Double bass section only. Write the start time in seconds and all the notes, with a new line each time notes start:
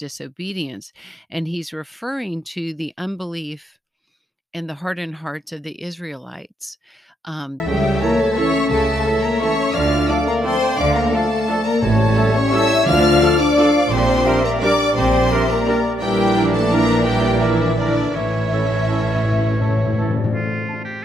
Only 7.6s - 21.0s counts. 7.67 C#2
8.70 C#2
9.75 D2
10.78 D2
11.82 A1
12.87 D2
13.91 A#1
14.96 A#1
16.01 A#1
18.14 A1